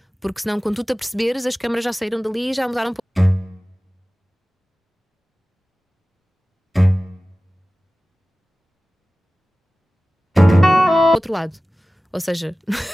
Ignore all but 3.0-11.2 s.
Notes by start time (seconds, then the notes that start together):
3.17 F#2
6.76 F#2
10.37 F#2 B2 E3 A3 C#4
10.50 F#2
10.62 F#4
10.87 E4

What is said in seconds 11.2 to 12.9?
o outro lado. Ou seja,